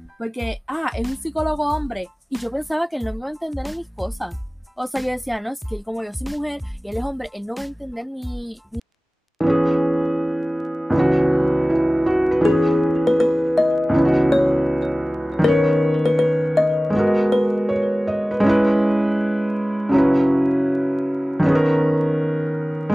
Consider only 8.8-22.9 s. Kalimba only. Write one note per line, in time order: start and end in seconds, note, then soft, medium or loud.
12.45 13.02 G#4 medium
13.07 13.18 B4 medium
13.20 13.53 B4 medium
13.58 13.91 D#5 medium
14.32 14.53 C#5 medium
15.44 16.06 A#4 loud
16.06 16.17 B4 medium
16.19 16.52 B4 medium
16.57 16.90 D#5 medium
17.32 17.53 B4 medium